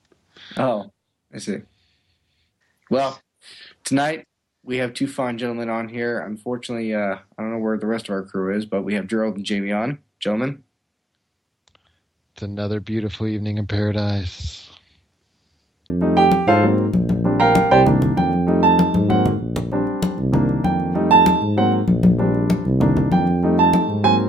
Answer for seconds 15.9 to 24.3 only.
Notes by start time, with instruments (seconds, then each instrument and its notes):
Already playing: tuba F2
16.01 grand piano G3 A3 D#4, high conga
16.16 grand piano G4 G5, high conga
16.31 high conga
16.47 tuba G#2, grand piano F4 A4 C5 F5, high conga
16.63 grand piano F#3 A#3 C4, high conga
16.78 high conga
16.93 tuba A#1, high conga
17.09 high conga
17.24 grand piano G3 C4 D4, high conga
17.40 grand piano A#4 F5 G5 A#5, high conga
17.55 high conga
17.70 tuba C2, grand piano G4 C5 D5 G5, high conga
17.86 grand piano D#3 A#3 D4, high conga, low conga
18.02 high conga, low conga
18.17 tuba F2, grand piano G5, high conga
18.33 high conga
18.47 grand piano G3 A3 D#4, high conga
18.63 grand piano A5, high conga
18.79 high conga
18.94 tuba G#2, high conga
19.09 grand piano F#3 A#3 C4 F#5, high conga
19.26 low conga
19.41 tuba A#1
19.56 low conga
19.72 grand piano G3 C4 D4, high conga
19.87 high conga
20.02 high conga
20.18 tuba C2, high conga
20.32 grand piano D#3 A#3 D4, high conga, low conga
20.49 high conga
20.64 tuba F2, grand piano G5, high conga
20.80 high conga
20.94 grand piano G3 A3 D#4, high conga
21.11 grand piano A5, high conga
21.26 high conga
21.41 tuba G#2, high conga
21.57 grand piano F#3 A#3 C4 F#5, high conga
21.72 high conga
21.87 tuba A#1, high conga
22.03 high conga
22.18 grand piano G3 C4 D4, high conga
22.35 high conga
22.50 high conga
22.65 tuba C2, high conga
22.80 grand piano D#3 A#3 D4, high conga, low conga
22.97 high conga, low conga
23.11 tuba F2, grand piano G5, high conga
23.27 high conga
23.43 grand piano G3 A3 D#4, high conga
23.58 grand piano A5, high conga
23.73 high conga
23.88 tuba G#2, high conga
24.04 grand piano F#3 A#3 C4 G#5, high conga
24.20 high conga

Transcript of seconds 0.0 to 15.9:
Oh, I see. Well, tonight we have two fine gentlemen on here. Unfortunately, uh, I don't know where the rest of our crew is, but we have Gerald and Jamie on. Gentlemen, It's another beautiful evening in paradise.